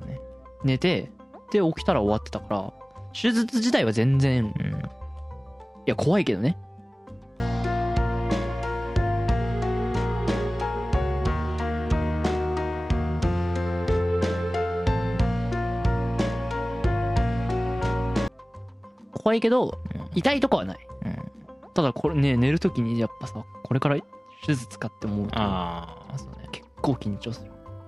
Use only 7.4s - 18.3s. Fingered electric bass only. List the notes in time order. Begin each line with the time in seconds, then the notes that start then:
Already playing: A#1
7.97 A#1
8.96 G#1
9.29 A#1
9.95 A#1
10.93 C#2
11.26 D#2
11.91 D#2
12.90 D#2
13.23 F2
13.88 F2
14.87 A1
15.20 A#1
15.85 A#1
16.84 G#1
17.17 A#1
17.82 A#1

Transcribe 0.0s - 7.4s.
寝て、で、起きたら終わってたから、手術自体は全然、いうん。や、怖いけどね。